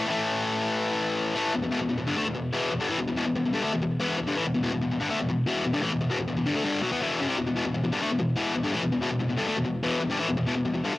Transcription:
distorted electric guitar
0.08 A2 E3 A3
1.35 A2 E3 A3
1.54 E2 B2
1.62 E2 B2
1.71 E2 B2
1.80 E2 B2
1.89 E2 B2
1.98 E2 B2
2.07 G2 D3
2.17 D3 A3
2.26 E2 B2
2.35 E2 B2
2.53 E2 B2 E3
2.71 E2 B2
2.80 G2 D3
2.89 A2 E3
2.99 E2 B2
3.08 E2 B2
3.17 E2 B2
3.27 E2 B2
3.36 E2 B2
3.46 E2 B2
3.53 G2 D3
3.64 D3 A3
3.73 E2 B2
3.82 E2 B2
4.00 E2 B2 E3
4.18 E2 B2
4.27 G2 D3
4.36 A2 E3
4.45 E2 B2
4.54 E2 B2
4.63 E2 B2
4.72 E2 B2
4.81 E2 B2
4.91 E2 B2
5.00 G2 D3
5.09 D3 A3
5.20 E2 B2
5.29 E2 B2
5.46 E2 B2 E3
5.65 E2 B2
5.73 G2 D3
5.82 A2 E3
5.92 E2 B2
6.01 E2 B2
6.10 E2 B2
6.19 E2 B2
6.28 E2 B2
6.37 E2 B2
6.46 G2 D3
6.55 D3 A3
6.64 G2 D3 G3
6.82 B2 F#3
6.92 E3 B3
7.01 E2 B2 E3
7.20 F#2 C#3
7.28 C3 G3
7.38 E2 B2
7.46 E2 B2
7.56 E2 B2
7.65 E2 B2
7.74 E2 B2
7.84 E2 B2
7.92 G2 D3
8.01 D3 A3
8.11 E2 B2
8.19 E2 B2
8.37 E2 B2 E3
8.55 E2 B2
8.64 G2 D3
8.73 A2 E3
8.83 E2 B2
8.92 E2 B2
9.01 E2 B2
9.10 E2 B2
9.19 E2 B2
9.28 E2 B2
9.36 G2 D3
9.46 D3 A3
9.56 E2 B2
9.64 E2 B2
9.83 E2 B2 E3
10.00 E2 B2
10.10 G2 D3
10.20 A2 E3
10.29 E2 B2
10.37 E2 B2
10.46 E2 B2
10.55 E2 B2
10.65 E2 B2
10.74 E2 B2
10.84 G2 D3
10.93 D3 A3

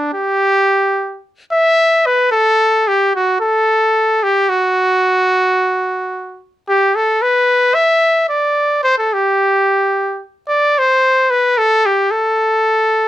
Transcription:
trumpet
Already playing: D4
0.13 G4
1.52 E5
2.06 B4
2.31 A4
2.88 G4
3.15 F#4
3.40 A4
4.23 G4
4.49 F#4
6.69 G4
6.95 A4
7.22 B4
7.74 E5
8.29 D5
8.84 C5
8.98 A4
9.13 G4
10.48 D5
10.79 C5
11.30 B4
11.58 A4
11.86 G4
12.11 A4

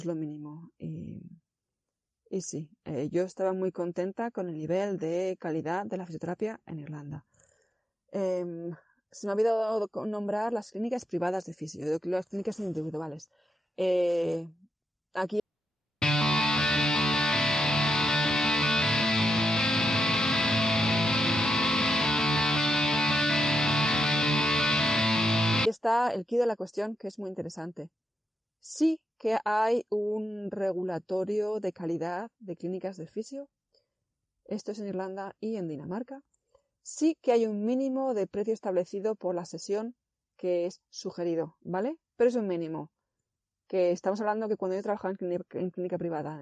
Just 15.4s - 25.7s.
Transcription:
distorted electric guitar
16.03 D3
16.21 A3
16.40 D3
16.58 D4
16.77 D3
16.95 A3
17.14 D4
17.33 E4
17.52 D3
17.71 A3
17.89 D3
18.08 D4
18.26 D3
18.44 A3
18.63 D4
18.82 E4
19.01 A2
19.19 E3
19.38 E3
19.57 C4
19.75 E3
19.95 A3
20.13 C4
20.32 E4
20.51 A2
20.70 E3
20.88 E3
21.07 C4
21.25 E3
21.45 A3
21.63 C4
21.82 E4
22.01 D3
22.18 A3
22.37 D3
22.56 D4
22.74 D3
22.93 A3
23.11 D4
23.29 E4
23.47 D3
23.67 A3
23.86 D3
24.03 D4
24.23 D3
24.41 A3
24.60 D4
24.79 E4
24.97 A2
25.16 E3
25.35 E3
25.53 C4

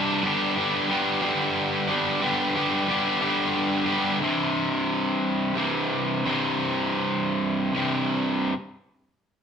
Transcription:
distorted electric guitar
Already playing: C2 G2 C3 G3 D4
0.23 G2 D3 G3 B3 D4 G4
0.56 G3 B3 D4 G4
0.88 G3 B3 D4 G4
1.22 G2 D3 G3 B3 D4 G4
1.88 G3 B3 D4 G4
2.22 G2 D3 G3 B3 D4 G4
2.56 G3 B3 D4 G4
2.88 G3 B3 D4 G4
3.21 G2 D3 G3 B3 D4 G4
3.86 G3 B3 D4 G4
4.20 C2 G2 C3
5.54 C2 G2 C3
6.25 C2 G2 C3
7.74 C2 G2 C3

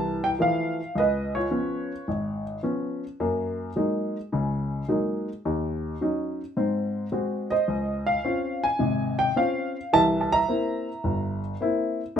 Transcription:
grand piano
Already playing: C2 E3 A5
0.24 G5
0.39 E3 F3 A3 F5
0.95 C#2 B4 D#5
1.35 F4 C#5
1.51 F3 B3 C#4
2.08 G#1
2.63 F3 B3 C#4
3.20 F#2 A#3
3.76 F#3 G#3 A#3 D#4
4.33 C#2 C#3
4.88 F#3 G#3 A#3 D#4
5.45 D#2
6.01 F#3 C#4 D#4
6.57 G#2 C4
7.12 G#3 C4 F#4
7.50 C5 D#5
7.68 C#2
8.06 F5
8.24 C4 C#4 F4
8.64 G#5
8.79 G#1 C3
9.19 G5
9.36 C4 C#4 F4 F5
9.93 C2 E3 E5 A5
10.21 A5
10.32 E5 A#5
10.48 A#3 C4 E4
11.04 G1
11.61 A#3 C4 E4

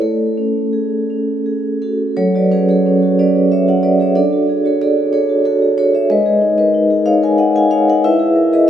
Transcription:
vibraphone
0.02 A3 A4
0.38 C#4
0.73 G#4
1.10 C#4
1.46 G#4
1.82 C#4 F#4 A4
2.17 F#3 A4 C#5
2.34 F#4 B4 D5
2.51 C#4 G#4 B4
2.69 G#4 A4 C#5
2.86 C#4
3.02 F#4
3.19 C#4 B4 D5
3.36 G#4
3.52 C#5 E5
3.67 F#4 D5 F#5
3.83 C#4 B4 D5
4.00 G#4 C#5 E5
4.15 D4 A4 D5
4.33 F#4
4.49 G#4
4.64 F#4 A4 C#5
4.82 G#4 A4 D5
4.97 F#4
5.13 G#4 A4 C#5
5.29 F#4
5.45 F#4 A4
5.62 G#4
5.78 F#4 A4 C#5
5.94 G#4 C#5 E5
6.10 G#3 B4 D#5
6.26 G#4
6.41 D#4
6.58 A#4 B4 D#5
6.74 D#4
6.91 G#4
7.06 D#4 C#5 F5
7.23 A#4 F5 G#5
7.38 D#5 F#5
7.55 G#4 F5 G#5
7.71 D#4 C#5 F5
7.88 A#4 D#5 F#5
8.04 E4 B4 E5
8.19 G#4
8.36 A#4
8.53 G#4 B4 D#5

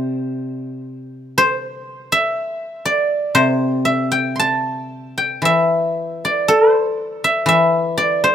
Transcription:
guzheng
Already playing: C3 C5 D5
1.38 C5
2.12 E5
2.85 D5
3.35 C3 C5
3.85 E5
4.12 G5
4.36 A5 C6
5.18 G5
5.42 E3 E5
6.25 D5
6.48 A4
6.71 C5
7.24 E5
7.46 E3 E5
7.98 D5
8.24 C5

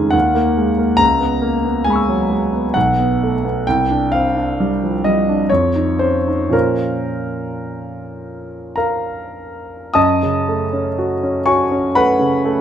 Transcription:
grand piano
Already playing: F2 C#3 D#3 G3 G#3 D#5 G#5 A#5 C6 F6
0.10 D#2 F#5
0.35 A#3
0.57 G#3
0.78 A#3
0.97 C#2 A#5
1.21 B3
1.42 A#3
1.65 B3
1.84 G#3 G#5
1.90 B5 C#6
1.96 E6
2.09 F#3
2.30 G#3
2.53 B3
2.74 B1 F#5
3.00 B3
3.23 A3
3.45 B3
3.67 C2 G5
3.90 D4
4.12 C4 F5
4.36 D4
4.60 G3
4.83 F3
5.04 G3 D#5
5.29 D4
5.50 F2 C#5
5.76 D#4
5.99 C#4 C5
6.28 D#4
6.49 A#2 F3 C#4 F4 A#4
6.54 C5
8.76 A#4 F5 A#5
9.94 F#2 D#5 A5 D#6
10.23 C#3
10.48 A3
10.73 C#4
10.98 F#4
11.23 C#4
11.46 F#4 C#5 G#5 C#6
11.71 C#4
11.95 A3 B4 F#5 B5
12.19 C#3
12.45 A3

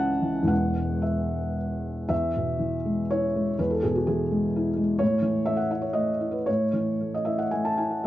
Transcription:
felt piano
Already playing: C#2 E3 C#4 E4 F#5 A5
0.22 E3
0.43 E2 E3 G#3 B3
0.47 E1 F#5
1.02 E5
2.09 E2 E5
2.36 B2
2.59 E3
2.85 G#3
3.10 E4 C#5
3.36 G#3
3.59 E2 B4
3.70 A4
3.83 B2 G#4
3.95 F#4
4.07 E3 G#4
4.31 G#3
4.56 E4
4.76 G#3
4.99 A2 C#5
5.22 E3
5.46 A3 E5
5.57 F#5
5.71 E4 E5
5.82 C#5
5.93 A3 D#5
6.20 E4
6.31 B4
6.46 A2 C#5
6.73 E3
7.00 A3
7.14 D#5
7.25 E4 E5
7.38 F#5
7.51 A3 G#5
7.65 A5
7.78 E4 G#5
7.90 F#5

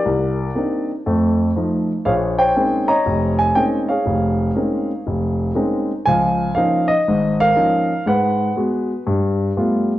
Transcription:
grand piano
Already playing: G4 A#4 D5
0.05 C2
0.55 A#3 C4 D4 D#4
1.06 F2 A3
1.56 F3 A3 D#4
2.05 A#1 G#4 C#5 F5
2.38 C5 C#5 G5
2.56 G#3 A#3 C4 C#4 D#4
2.88 C#5 D#5 A#5
3.06 F1
3.38 G#5
3.55 G#3 A#3 C4 C#4 D#4 G5
3.89 G#4 C#5 F5
4.06 F1
4.55 G#3 A#3 C4 C#4 D#4
5.07 F1
5.55 G#3 A#3 C4 C#4 D#4
6.05 C#2 F3 F5 G#5
6.55 F3 A#3 C#4 D#4 F5
6.88 D#5
7.08 G#1 G#2
7.40 A#4 F5
7.55 F3 A#3 C#4 D#4
8.06 G#2 G#3 B4 F#5
8.56 G#3 B3 F#4
9.07 G2
9.57 G3 A3 B3 F4

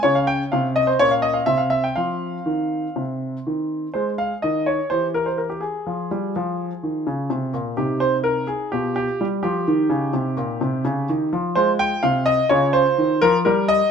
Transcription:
grand piano
0.03 C#3 C#4 C#5
0.15 F5
0.27 G5
0.52 C3 F5
0.76 D#5
0.87 C5
0.99 A#2 C#4 C#5
1.11 F5
1.22 D#5
1.34 F5
1.46 C3 C4 E5
1.58 F5
1.70 E5
1.84 G5
1.96 F3 C4 F5
2.46 D#3
2.96 C3
3.47 D#3
3.94 G#3 G#4 C5
4.18 F5
4.42 D#3 D#5
4.66 C#5
4.90 E3 G4 C5
5.14 A#4
5.26 C5
5.38 A#4
5.50 G4
5.61 G#4
5.86 F3 F4
6.11 G3
6.36 F3
6.83 D#3
7.07 C#3
7.30 C3
7.54 A#2
7.77 C3 D#4 G4
8.00 C5
8.24 A#4
8.47 G#4
8.72 B2 F4 G4
8.96 G4
9.21 G3
9.43 F3 G4
9.68 D#3 D#4
9.90 C#3
10.14 C3
10.37 A#2
10.61 C3
10.85 C#3
11.09 D#3
11.33 F3
11.55 G#3 F4 C5
11.79 G5
12.03 C3 F5
12.26 D#5
12.49 C#3 F4 C#5
12.73 C5
12.98 D#3
13.22 F3 A#4
13.45 G3 G4 A#4
13.68 D#5

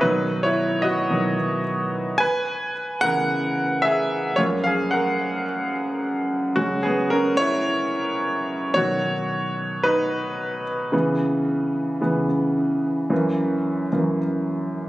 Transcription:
grand piano
0.01 B2 D#3 F#3 D#4 B4
0.43 E4 C#5
0.82 F#4 D#5
1.10 B2 D#3 F#3
2.18 B4 G#5
3.01 C#3 E3 B3 A#4 F#5
3.82 G#4 E5
4.36 F#2 F3 A#3 F4 C#5
4.64 G#4 F5
4.91 A#4 F#5
6.56 F#2 C#3 G#3 C#4 F#4
6.83 B3 G#4
7.10 C#4 A#4
7.37 E4 C#5
8.74 B2 D#3 F#3 F#4 C#5
9.83 D#4 B4
10.92 C#3 E3 B3
12.01 C#3 E3 B3
13.10 F#2 E3 A#3
13.93 F#2 E3 A#3

